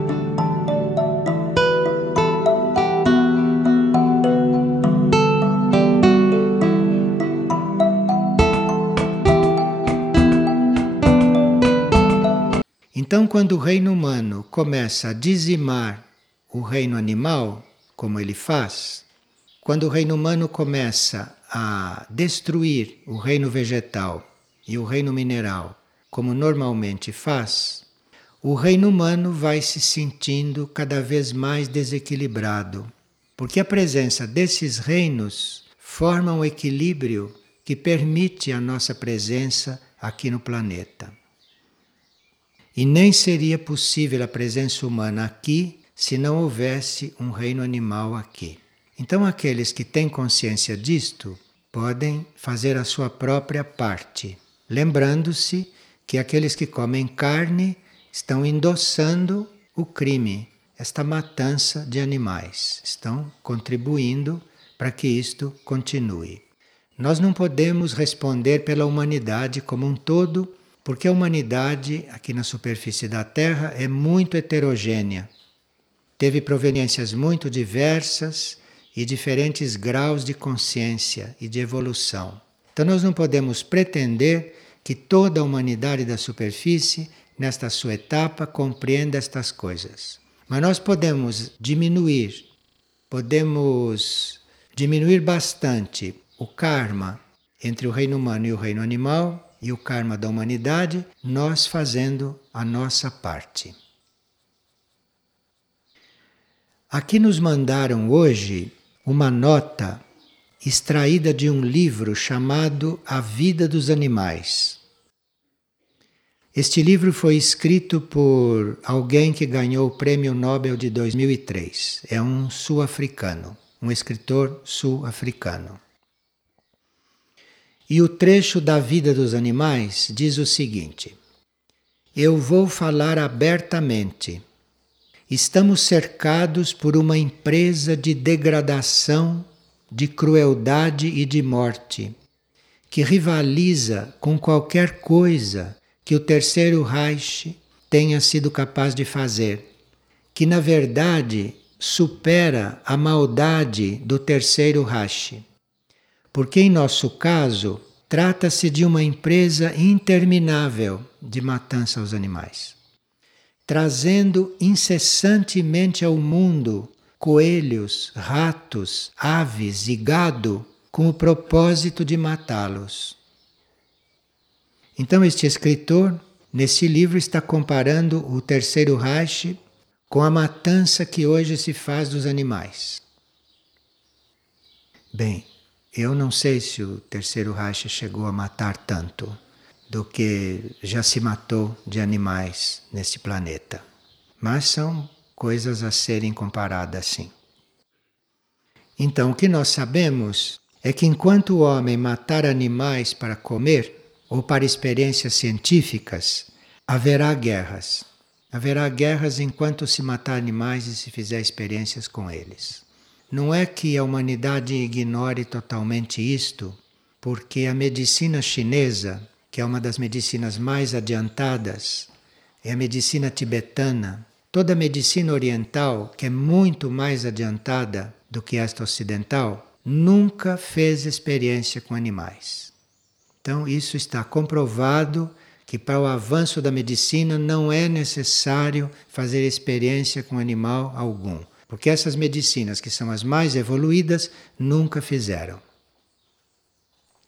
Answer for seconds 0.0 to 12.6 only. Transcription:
Already playing: D3 E3 A3 F#4 A4
0.09 D4
0.38 E3 A5
0.68 D5
0.97 E5
1.26 E3 B3 E4 G4
1.57 B4
1.86 E4
2.16 E3 A4 B5
2.46 E5
2.76 G4 F#5
3.06 D3 E3 B3 F#4
3.65 B3
3.94 E3 F#5
4.24 B4
4.83 E3 G3
5.13 A4
5.42 G3
5.73 E3 G4 D5
6.03 G3 F#4
6.32 A4
6.61 E3 E4
7.20 E4
7.50 E3 B5
7.80 E5
8.09 F#5
8.39 E3 B3 E4 G4 A4, cajon bass, cajon slap
8.53 cajon slap
8.69 C6
8.97 cajon slap
9.13 cajon slap
9.25 E3 E4 G4 E5, cajon bass
9.43 cajon slap
9.57 G5
9.87 cajon slap
10.02 cajon slap
10.14 D3 E3 B3 E4, cajon bass, cajon slap
10.19 F#3
10.32 cajon slap
10.47 G5
10.76 cajon slap
10.91 cajon slap
11.03 E3 B3 D4 B4, cajon bass
11.21 cajon slap
11.35 D5
11.62 B4, cajon slap
11.80 cajon slap
11.92 E3 G3 G4 A4, cajon bass, cajon slap
12.10 cajon slap
12.24 E5
12.53 cajon slap

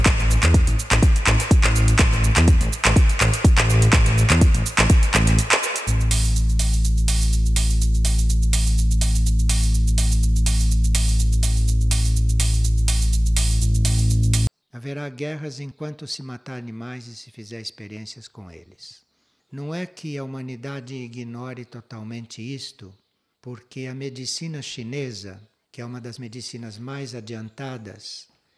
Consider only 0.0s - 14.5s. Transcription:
0.06 A1, kick, clap, closed hi-hat, cabasa
0.20 cabasa
0.31 cabasa
0.43 E2, clap, closed hi-hat, cabasa
0.54 kick, closed hi-hat, cabasa
0.67 A1, closed hi-hat, cabasa
0.79 cabasa
0.91 A1, clap, closed hi-hat, cabasa
1.02 kick, closed hi-hat, cabasa
1.16 closed hi-hat, cabasa
1.27 A1, clap, cabasa
1.40 closed hi-hat, cabasa
1.51 kick, closed hi-hat, cabasa
1.64 A1, clap, cabasa
1.76 cabasa
1.88 closed hi-hat, cabasa
1.99 A1, kick, clap, closed hi-hat, cabasa
2.13 cabasa
2.24 cabasa
2.36 E2, clap, closed hi-hat, cabasa
2.48 kick, closed hi-hat, cabasa
2.61 A1, closed hi-hat, cabasa
2.73 cabasa
2.85 A1, clap, closed hi-hat, cabasa
2.96 kick, closed hi-hat, cabasa
3.09 closed hi-hat, cabasa
3.20 A1, clap, cabasa
3.34 closed hi-hat, cabasa
3.44 kick, closed hi-hat, cabasa
3.57 A1, clap, cabasa
3.70 cabasa
3.82 closed hi-hat, cabasa
3.93 A1, kick, clap, closed hi-hat, cabasa
4.06 closed hi-hat, cabasa
4.18 cabasa
4.30 E2, clap, closed hi-hat, cabasa
4.41 kick, closed hi-hat, cabasa
4.54 A1, closed hi-hat, cabasa
4.66 cabasa
4.78 A1, clap, closed hi-hat, cabasa
4.90 kick, closed hi-hat, cabasa
5.03 closed hi-hat, cabasa
5.14 A1, clap, cabasa
5.27 closed hi-hat, cabasa
5.39 closed hi-hat, cabasa
5.52 clap, closed hi-hat, cabasa
5.63 cabasa
5.76 closed hi-hat, cabasa
5.87 A1, cabasa
6.00 cabasa
6.11 open hi-hat, cabasa
6.25 cabasa
6.36 cabasa
6.49 cabasa
6.59 open hi-hat, cabasa
6.73 cabasa
6.85 cabasa
6.97 cabasa
7.08 open hi-hat, cabasa
7.22 cabasa
7.33 cabasa
7.46 cabasa
7.56 open hi-hat, cabasa
7.70 cabasa
7.82 cabasa
7.94 cabasa
8.05 open hi-hat, cabasa
8.18 cabasa
8.30 cabasa
8.43 cabasa
8.53 open hi-hat, cabasa
8.67 cabasa
8.78 cabasa
8.91 cabasa
9.01 open hi-hat, cabasa
9.15 cabasa
9.26 cabasa
9.39 cabasa
9.49 open hi-hat, cabasa
9.63 cabasa
9.74 cabasa
9.87 cabasa
9.98 open hi-hat, cabasa
10.12 cabasa
10.23 cabasa
10.36 cabasa
10.46 open hi-hat, cabasa
10.60 cabasa
10.71 cabasa
10.84 cabasa
10.95 open hi-hat, cabasa
11.08 cabasa
11.20 cabasa
11.33 cabasa
11.43 open hi-hat, cabasa
11.57 cabasa
11.68 cabasa
11.81 cabasa
11.91 open hi-hat, cabasa
12.05 cabasa
12.16 cabasa
12.29 cabasa
12.40 open hi-hat, cabasa
12.54 cabasa
12.64 cabasa
12.78 cabasa
12.88 open hi-hat, cabasa
13.02 cabasa
13.13 cabasa
13.26 cabasa
13.37 open hi-hat, cabasa
13.50 cabasa
13.60 A1, cabasa
13.75 cabasa
13.85 open hi-hat, cabasa
13.99 cabasa
14.10 cabasa
14.23 cabasa
14.34 open hi-hat, cabasa

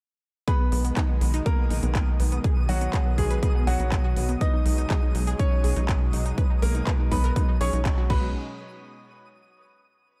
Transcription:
0.48 B2 D#3 G#3 B3 G#4 B4 B5 D#6, kick, closed hi-hat
0.60 B3
0.72 B1 B3, open hi-hat
0.85 B3, closed hi-hat
0.97 D#4, kick, clap, closed hi-hat
1.09 B3
1.21 B1 B3, open hi-hat
1.34 D#4, closed hi-hat
1.46 A#3 B3 A#4 A#5, kick, closed hi-hat
1.59 B3
1.71 B1 D#4, open hi-hat
1.83 B1 B3, closed hi-hat
1.95 B3, kick, clap, closed hi-hat
2.20 B1 B3, open hi-hat
2.32 B3, closed hi-hat
2.44 F#3 G#4, kick, closed hi-hat
2.57 B3
2.69 B1 F#3 F#4 F#5, open hi-hat
2.81 B3, closed hi-hat
2.94 G#4, kick, clap, closed hi-hat
3.06 B3
3.18 B1 G#3 B3 G#4 G#5, kick, open hi-hat
3.31 B4, closed hi-hat
3.43 B3, kick, closed hi-hat
3.55 B3
3.67 B1 F#3 F#4 G#4 F#5, open hi-hat
3.80 B1 B3, closed hi-hat
3.92 B3, kick, clap, closed hi-hat
4.04 F#4
4.16 B1 B3, open hi-hat
4.29 B3, closed hi-hat
4.41 G#3 D#4 B4 D#5 D#6, kick, closed hi-hat
4.54 D#4
4.66 B1 D#4, open hi-hat
4.78 D#4, closed hi-hat
4.90 G#4, kick, clap, closed hi-hat
5.03 D#4
5.15 B1 D#4, open hi-hat
5.27 G#4, closed hi-hat
5.39 C#4 D#4 C#5 C#6, kick, closed hi-hat
5.52 D#4
5.64 B1 G#4, open hi-hat
5.76 B1 D#4, closed hi-hat
5.89 D#4, kick, clap, closed hi-hat
6.13 B1 D#4, open hi-hat
6.26 D#4, closed hi-hat
6.38 B4, kick, closed hi-hat
6.50 D#4
6.62 B1 A#3 A#4 A#5, open hi-hat
6.75 D#4, closed hi-hat
6.87 B4, kick, clap, closed hi-hat
6.99 D#4
7.12 B1 B3 D#4 B4 B5, kick, open hi-hat
7.24 A#4, closed hi-hat
7.36 D#4, kick, closed hi-hat
7.49 D#4
7.61 B1 C#4 G#4 C#5 C#6, open hi-hat
7.73 B1 D#4, closed hi-hat
7.85 D#4, kick, clap, closed hi-hat
7.98 F#4
8.10 B1 B2 F#3 G#3 C#4 D#4 F#4 B4 B5, kick, crash

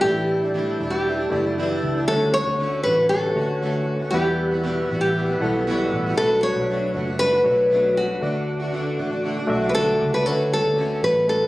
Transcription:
Already playing: A4 A5
0.01 A1 A2 E3 G3 A3 D4 E4 G4 D5 E5 G5
0.41 G3 D4 E4
0.53 A2 E3 G3 D4 E4
0.78 E1 E3 G3 D4 E4
0.90 G4
1.04 E3 G3 D4 E4
1.17 G3 D4 E4
1.30 F#1 E3 G3 A3 D4 E4 G4 D5
1.44 G3 D4 E4
1.49 F#4
1.58 A2 E3 G3 D4 E4
1.83 C#2
1.95 G3 D4 E4
2.07 D2 D3 A3 C#4 D4 F#4 A4 C#5 F#5 C#6
2.34 C#5
2.45 D2 A3 C#4 F#4
2.59 D3 A3 C#4 F#4
2.83 A1 D3 A3 B4
2.87 C#4 F#4
2.97 A3 C#4 F#4
3.09 D3 A3 C#4 A4
3.14 F#4
3.24 A3 C#4 F#4
3.35 D2 D3 A3 C#4 D4 F#4 C#5
3.62 D3 A3 C#4 F#4
3.99 A3 C#4 F#4
4.11 E2 B2 E3 G3 B3 E4 G4 B4 E5 F#5 B5
4.51 E3 G3 B3 F#4
4.62 E2 B2 E3 G3 B3 F#4
4.88 A1 E3 G3 B3 F#4
5.01 G4
5.15 E3 G3 B3 F#4
5.27 E3 G3 B3 F#4
5.40 B1 E3 G3 B3 E4 F#4 A4 F#5
5.54 E3 G3 B3 F#4
5.67 E2 B2 E3 G3 B3 F#4
5.92 A1
6.06 E3 G3 B3 F#4
6.17 B2 F#3 A3 C#4 D4 F#4 A4 B4 F#5 B5
6.23 D4
6.43 C#5
6.56 B1 A3 D4 F#4
6.69 B2 F#3 A3 D4 F#4
6.94 F#1 F#3 A3 D4 F#4
7.07 A3 D4 F#4
7.19 F#3 A3 D4 F#4 B4
7.32 A3 D4 F#4
7.44 B1 F#3 A3 D4 F#4 C#5
7.48 F#4
7.70 B2 F#3 A3 D4 F#4
7.97 F#4
8.10 A3 D4 F#4
8.21 D2 D3 A3 D4 F#4 D5 D6
8.60 A3 D4 F#4
8.72 D3 A3 D4 F#4
8.97 A1 D3 A3 D4 F#4
9.10 A3 D4 F#4
9.23 D3 A3 D4 F#4
9.37 A3 D4 F#4
9.47 B1 D3 A3 D4 F#4 E5
9.52 A3 D4 F#4
9.62 A3 D4 F#4
9.69 B4
9.74 D3 A3 D4 F#4 A4
10.01 C#2
10.13 A3 D4 F#4 B4
10.25 D2 D3 A3 C#4 D4 F#4 A4 C#5
10.51 D3 A3 C#4 F#4 A4
10.64 D2
10.76 D3 A3 C#4 F#4
11.02 A1 D3 A3 C#4 F#4 B4
11.15 A3 C#4 F#4
11.27 A3 D4 F#4 A4 B4
11.41 A3 C#4 F#4

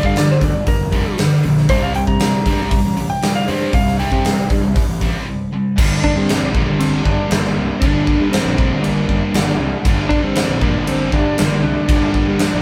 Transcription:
Already playing: G2 D3 G3
0.03 G2 F5, kick
0.16 G2 D3 D5, snare, open hi-hat
0.31 C5
0.41 D2 G2 D3 D5, kick, open hi-hat
0.56 G1
0.66 G2 D3 A#4, kick, open hi-hat
0.81 F1
0.92 G2 D3 G3, kick, open hi-hat
1.18 G2 D3, snare, open hi-hat
1.43 A#1 G2 D3, open hi-hat
1.57 snare
1.69 C2 C3 G3 C4 C5, kick, open hi-hat
1.82 F5
1.94 C3 G3 G5, open hi-hat
2.07 C3 A#5, kick
2.19 C3 G3, snare, open hi-hat
2.45 G2 C3 G3 C4, kick, open hi-hat
2.60 C2
2.71 C3 G3, kick, open hi-hat
2.85 A1
2.97 C3 G3, open hi-hat
3.10 G5
3.22 C3 G3, snare, open hi-hat
3.35 F5
3.48 G2 C3 G3 C4 C5, open hi-hat
3.73 C2 C3 G3 F5, kick, open hi-hat
3.87 snare
3.98 C3 G3 C4 G5, open hi-hat
4.12 C3, kick
4.24 C3 G3, snare, open hi-hat
4.50 G2 C3 G3, kick, open hi-hat
4.64 C2
4.74 C3 G3, kick, open hi-hat
4.88 A1
5.00 C3 G3 C4, kick, open hi-hat
5.25 C3 G3
5.52 C3 G3
5.76 G1 G2 D3 G3 A#3 D4 A#4, kick, crash
6.03 G3 A#3 D4 A#4, kick
6.16 G2 C4
6.29 G3 A#3 D4 A#4, snare, crash
6.42 A#1
6.54 G2 D3 G3 A#3 D4 A#4, kick
6.68 G1
6.79 C4, crash
7.05 G1 G3 A#3 D4 A#4, kick
7.29 G1 G2 D3 G3 A#3 D4 A#4, snare, crash
7.45 snare
7.58 C2
7.80 G1 G2 D3 G3 A#3 D4 A#4, kick, crash
8.06 G3 A#3 D4 A#4, kick
8.20 G2
8.31 G3 A#3 C4 D4 A#4, snare, crash
8.45 A#1
8.56 G2 D3 G3 A#3 D4 A#4, kick
8.71 G1
8.82 A#3, crash
9.08 G1 G3 A#3 D4 A#4, kick
9.34 G1 G2 D3 G3 A#3 D4 A#4, snare, crash
9.48 snare
9.60 C2
9.84 G1 G2 D3 G3 A#3 D4 A#4, kick, crash
10.09 G3 A#3 D4 A#4, kick
10.23 G2 C4
10.35 G3 A#3 D4 A#4, snare, crash
10.49 A#1
10.61 G2 D3 G3 A#3 D4 A#4, kick
10.75 G1
10.87 C4, crash
11.12 G1 G3 A#3 D4 A#4, kick
11.38 G1 G2 D3 G3 A#3 D4 A#4, snare, crash
11.63 C2 D4
11.88 G1 G2 D3 G3 A#3 D4 A#4, kick, crash
12.14 G3 A#3 D4 A#4, kick
12.27 G2
12.39 G3 A#3 D4 A#4, snare, crash
12.53 A#1

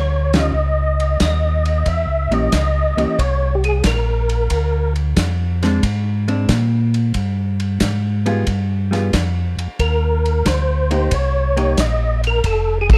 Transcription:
Already playing: D2 C#5
0.33 D#3 G3 C#4 F4 D#5, snare, ride
0.53 C#2
1.00 ride
1.20 D#2 D#5, kick, snare, hi-hat pedal, ride
1.65 ride
1.85 E2 E5, kick, ride
2.06 C#2
2.28 A#1 E3 A#3, ride
2.32 C#4 G4 D#5
2.52 C#2, kick, snare, hi-hat pedal, ride
2.96 C#2 E3 A#3 C#4 G4, ride
3.18 C2 C#5, kick, ride
3.55 G4
3.64 G#4, ride
3.84 A#1 A#4, kick, snare, hi-hat pedal, ride
4.29 ride
4.50 D2, kick, ride
4.96 ride
5.16 F2, kick, snare, hi-hat pedal, ride
5.63 G#3 C4 D4, snare, ride
5.83 G#2, kick, ride
6.28 G#3 C4 D4, ride
6.49 A#2, kick, snare, hi-hat pedal, ride
6.94 ride
7.14 G2, kick, ride
7.60 ride
7.80 G#2, kick, snare, hi-hat pedal, ride
8.26 G3 B3 F4 G#4, ride
8.47 G2, kick, ride
8.91 G3 B3 F4 G#4, snare, ride
9.13 F2, kick, snare, hi-hat pedal, ride
9.57 F2, ride
9.79 D#2 A#4, kick, ride
10.26 ride
10.45 D2 C5, kick, snare, hi-hat pedal, ride
10.91 A#3 D#4 G4, ride
11.11 C2 C#5, kick, ride
11.57 A#3 D#4 G4, ride
11.77 A#1 D#5, kick, snare, hi-hat pedal, ride
12.24 A#4, ride
12.44 F1 A4, kick, ride
12.81 G#4
12.90 A4, kick, crash

